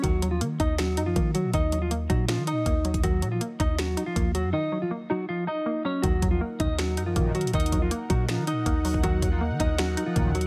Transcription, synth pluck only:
\new Staff \with { instrumentName = "Synth pluck" } { \time 4/4 \key ees \minor \tempo 4 = 160 ees8 ges8 bes8 ees'4 ees'8 bes8 ges8 | ees8 ges8 bes8 ees'4 ees'8 bes8 ges8 | ees8 ges8 bes8 ees'4 ees'8 bes8 ges8 | ees8 ges8 bes8 ees'4 ees'8 bes8 ges8 |
ees8 ges8 bes8 ees'4 ees'8 bes8 ges8 | ees8 ges8 bes8 ees'4 ees'8 bes8 ges8 | ees8 ges8 bes8 ees'4 ees'8 bes8 ges8 | }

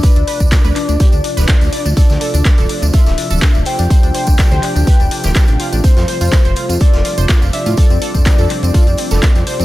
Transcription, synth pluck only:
\new Staff \with { instrumentName = "Synth pluck" } { \time 4/4 \key d \minor \tempo 4 = 124 b'16 d'16 b'16 d'16 d'16 b'16 d'16 d'16 g'16 d'16 d'16 b'16 d'16 d'16 d''16 d'16 | a'16 d'16 a'16 d'16 d'16 a'16 d'16 d'16 f'16 d'16 d'16 a'16 d'16 d'16 c''16 d'16 | c''16 d'16 c''16 d'16 d'16 c''16 d'16 d'16 b'16 d'16 d'16 g'16 d'16 d'16 f'16 d'16 | c''16 f'16 c''16 f'16 r16 c''16 f'16 f'16 a'16 f'16 f'16 c''16 f'16 f'16 e''16 f'16 |
a'16 c'16 a'16 c'16 c'16 a'16 c'16 c'16 f'16 c'16 c'16 a'16 c'16 c'16 c''16 c'16 | }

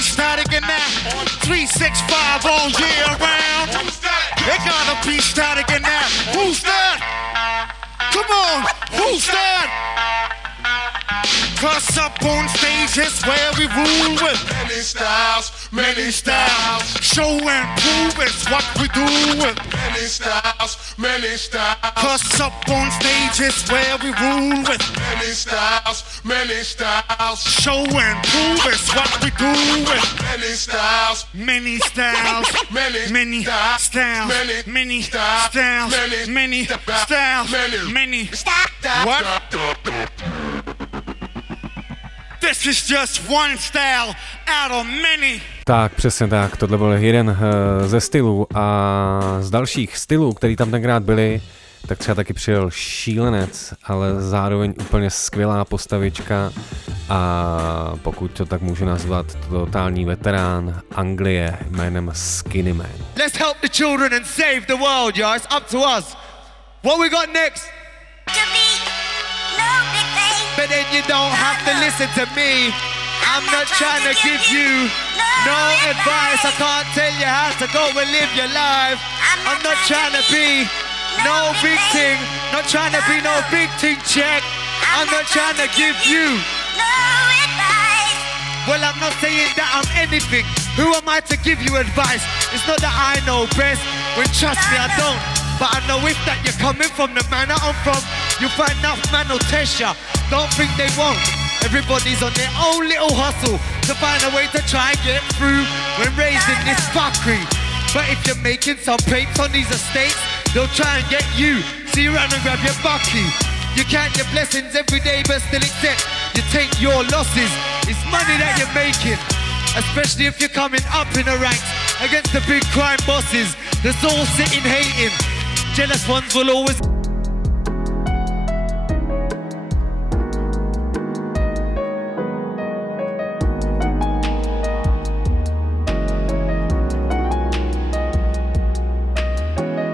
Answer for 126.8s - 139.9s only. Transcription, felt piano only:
\new Staff \with { instrumentName = "Felt piano" } { \time 4/4 \key gis \minor \tempo 4 = 73 <e gis b cis' fis'>8 r8 <e gis b cis' fis'>4 r8 <e gis b cis' dis'>4 r8 | <dis gis ais b eis' fis'>8 r8 <dis gis ais b fis'>4 r8 <dis fis gis b gis'>4 r8 | <dis gis ais b fis'>8 <dis gis ais b dis'>4. r4 <e gis ais cis' fis'>8 <e gis ais cis' e'>8 | <dis gis b cis' fis'>8 <dis gis b cis' eis' fis'>4. r4. <e gis b cis' fis'>8 | }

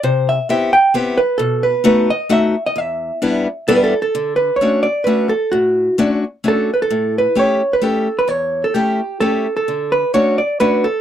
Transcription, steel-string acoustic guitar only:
\new Staff \with { instrumentName = "Steel-string acoustic guitar" } { \time 3/4 \key e \minor \tempo 4 = 130 c4 <b c' e' g'>8 r8 <b c' e' g'>8 r8 | b,4 <a b dis' fis'>8 r8 <a b dis' fis'>8 r8 | e,4 <g b d' e'>8 r8 <g b d' e'>8 r8 | \key d \major d4 <a cis' d' fis'>8 r8 <a cis' d' fis'>8 r8 |
a,4 <a cis' d' fis'>8 r8 <a cis' d' fis'>8 r8 | a,4 <a cis' e' g'>8 r8 <a cis' e' g'>8 r8 | e,4 <a cis' e' g'>8 r8 <a cis' e' g'>8 r8 | d4 <a cis' d' fis'>8 r8 <a cis' d' fis'>8 r8 | }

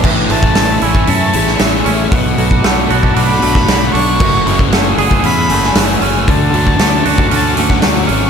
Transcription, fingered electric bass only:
\new Staff \with { instrumentName = "Fingered electric bass" } { \clef bass \time 4/4 \key a \major \tempo 4 = 116 a,,8 a,,8 a,,8 a,,8 fis,8 a,,8 a,,8 a,,8 | b,,8 b,,8 b,,8 b,,8 b,,8 b,,8 b,,8 b,,8 | fis,,8 fis,,8 fis,,8 fis,,8 e,8 fis,,8 fis,,8 fis,,8 | d,8 d,8 d,8 d,8 d,8 d,8 d,8 gis,,8 | }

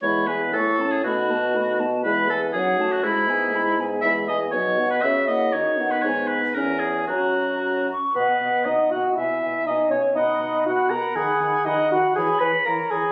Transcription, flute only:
\new Staff \with { instrumentName = "Flute" } { \time 2/4 \key e \major \tempo 4 = 120 b''8 gis''8 cis'''8 a''8 | b''8 a''8 b''8 a''8 | b''8 gis''8 fis''8 a''8 | b''8 gis''8 b''8 gis''8 |
\key b \major b''8 gis''8 dis''8 fis''8 | e''8 fis''8 dis''8 fis''8 | gis''4 gis''4 | ais''4 ais''8 cis'''8 |
fis''8 fis''8 fis''8 fis''8 | gis''8 gis''8 gis''8 gis''8 | b''8 b''8 b''8 b''8 | b''8 b''8 b''8 b''8 |
b''8 b''8 b''8 b''8 | }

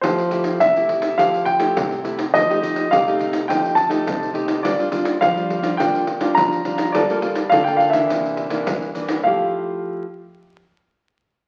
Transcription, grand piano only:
\new Staff \with { instrumentName = "Grand piano" } { \time 4/4 \key f \major \tempo 4 = 104 c''4 e''4 f''8 g''4 r8 | ees''4 f''4 g''8 a''4 r8 | d''4 f''4 g''4 bes''4 | d''4 f''16 g''16 f''16 e''4. r8. |
f''8 r2. r8 | }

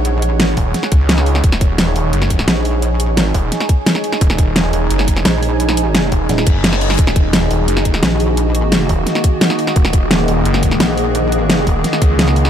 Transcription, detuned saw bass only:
\new Staff \with { instrumentName = "Detuned saw bass" } { \clef bass \time 4/4 \key ees \minor \tempo 4 = 173 r4. ees,,8 r8 des,4. | ees,,4. ees,,8 ges,,4 r4 | r4. ees,,8 r2 | ees,,4. ees,,8 ges,,4 r4 |
r4. ees,,8 r8 ges,,4. | ees,,4. ees,,8 ges,,4 r4 | r4. ees,,8 r2 | ees,,4. ees,,8 ges,,4 r4 |
r4. ees,,8 r8 des,4. | }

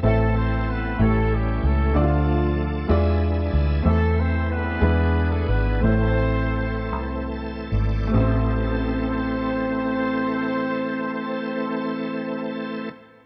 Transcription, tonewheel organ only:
\new Staff \with { instrumentName = "Tonewheel organ" } { \time 6/8 \key a \minor \tempo 4. = 58 << { r2. | r2. | r2. | r2 a''8 d''8 |
r2. | r2. | } \\ { <e a c' a'>4. <e a c' cis' g'>4. | <f a d' a'>4. <e d' gis' e''>4. | <e a c' e'>4. <e b d' gis'>4. | <e a c' a'>2. |
<e a c' a'>2.~ | <e a c' a'>2. | } >> }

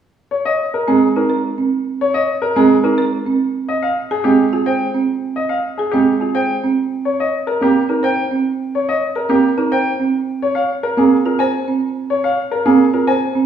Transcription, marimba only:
\new Staff \with { instrumentName = "Marimba" } { \time 3/4 \key des \lydian \tempo 4 = 107 r4. c'16 r16 ees'16 bes'16 r16 c'16 | r4. c'16 r16 ees'16 bes'16 r16 c'16 | r4 r16 aes'16 c'16 r16 f'16 c''16 r16 c'16 | r4 r16 aes'16 c'16 r16 f'16 c''16 r16 c'16 |
r4 r16 bes'16 c'16 r16 ees'16 c''16 r16 c'16 | r4 r16 bes'16 c'16 r16 ees'16 c''16 r16 c'16 | r4 r16 bes'16 c'16 r16 f'16 c''16 r16 c'16 | r4 r16 bes'16 c'16 r16 f'16 c''16 r16 c'16 | }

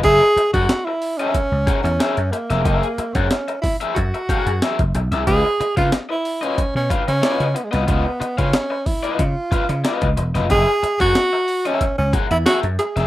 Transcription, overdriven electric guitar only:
\new Staff \with { instrumentName = "Overdriven electric guitar" } { \time 4/4 \key ges \major \tempo 4 = 92 <aes' bes' fes''>16 r8 <aes' bes' ges''>16 r8. <aes' bes' fes''>16 r8 <aes' bes' ges''>16 r16 <aes' bes' fes''>16 r8 <aes' bes' fes''>16 | <aes' bes' fes''>16 r8 <aes' bes' ges''>16 r8. <aes' bes' fes''>16 r8 <aes' bes' ges''>16 r16 <aes' bes' fes''>16 r8 <aes' bes' fes''>16 | <f' ces'' ees''>16 r8 <f' ces'' f''>16 r8. <f' ces'' ees''>16 r8 <f' ces'' f''>16 r16 <f' ces'' ees''>16 r8 <f' ces'' ees''>16 | <f' ces'' ees''>16 r8 <f' ces'' f''>16 r8. <f' ces'' ees''>16 r8 <f' ces'' f''>16 r16 <f' ces'' ees''>16 r8 <f' ces'' ees''>16 |
<aes' bes' fes''>16 r8 <aes' bes' ges''>16 r8. <aes' bes' fes''>16 r8 <aes' bes' ges''>16 r16 <aes' bes' fes''>16 r8 <aes' bes' fes''>16 | }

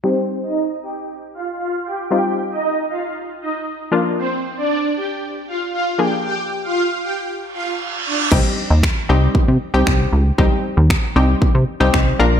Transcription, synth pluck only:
\new Staff \with { instrumentName = "Synth pluck" } { \time 4/4 \key c \minor \tempo 4 = 116 <g c' ees' g'>1 | <g c' ees' f'>2.~ <g c' ees' f'>8 <f bes d' f'>8~ | <f bes d' f'>2.~ <f bes d' f'>8 <f bes d' aes'>8~ | <f bes d' aes'>2.~ <f bes d' aes'>8 r8 |
<g c' ees' g'>4~ <g c' ees' g'>16 r16 <g c' ees' g'>4 r16 <g c' ees' g'>4 r16 | <g c' ees' g'>4~ <g c' ees' g'>16 r16 <g c' ees' g'>4 r16 <g c' ees' g'>8. <bes d' f' bes'>8 | }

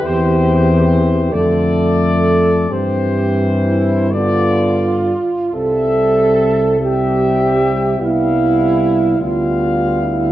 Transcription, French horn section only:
\new Staff \with { instrumentName = "French horn section" } { \time 6/8 \key c \major \tempo 4. = 47 g'4. a'4. | g'4 e'8 f'4. | a'4. g'4. | e'4. f'4 e'8 | }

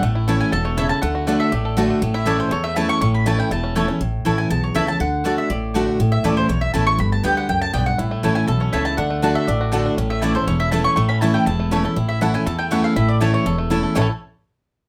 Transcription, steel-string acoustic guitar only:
\new Staff \with { instrumentName = "Steel-string acoustic guitar" } { \time 4/4 \key a \mixolydian \tempo 4 = 241 << { r4 <e a cis' e'>4 r2 | r4 <d a d' fis'>4 r4 <d a d' fis'>4 | r4 <e a cis' e'>4 r4 <e a cis' e'>4 | r4 <e a cis' e'>4 r4 <e a cis' e'>8 <cis' e'>8 |
r4 <e a cis' e'>4 r4 <e a cis' e'>8 <cis' e'>8 | r4 <d a d' fis'>4 r4 <d a d' fis'>4 | r4 <e a cis' e'>4 r4 <e a cis' e'>4 | r4 <d g b g'>4 r2 |
r4 <e a cis' e'>4 r2 | r4 <d a d' fis'>4 r4 <d a d' fis'>4 | r4 <e a cis' e'>8 <cis' e'>8 r4 <e a cis' e'>4 | r4 <e a cis' e'>4 r4 <e a cis' e'>8 <cis' e'>8 |
r4 <e a cis' e'>8 <cis' e'>8 r4 <e a cis' e'>4 | r4 <e a cis' e'>4 r4 <e a cis' e'>4 | <a, e a cis' e'>8 r2. r8 | } \\ { a,2 b,4 cis4 | d2 a,2 | a,2 e,2 | a,2 e,2 |
a,2 e,2 | d2 a,2 | a,2 e,2 | g,2 fis,4 g,4 |
a,2 b,4 cis4 | d2 a,2 | a,2 e,2 | a,2 e,2 |
a,2 e,2 | a,2 e,2 | r1 | } >> }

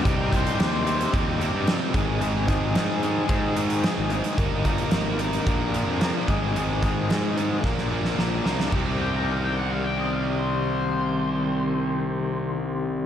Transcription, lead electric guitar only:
\new Staff \with { instrumentName = "Lead electric guitar" } { \time 4/4 \key c \minor \tempo 4 = 110 g'16 bes'16 c''8 c''4 r2 | r1 | r1 | r1 |
r8 g''16 bes''16 f''16 g''16 fis''16 f''16 g''16 ees''16 f''16 ees''16 c''4~ | c''1 | }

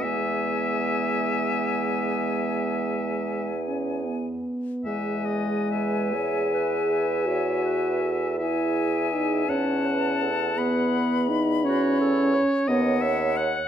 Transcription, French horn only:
\new Staff \with { instrumentName = "French horn" } { \time 12/8 \key e \major \tempo 4. = 53 gis1~ gis8 cis'8 b4 | gis4. gis'4. fis'4. e'4 dis'8 | cis'4 r8 b4 dis'8 cis'4. b8 r4 | }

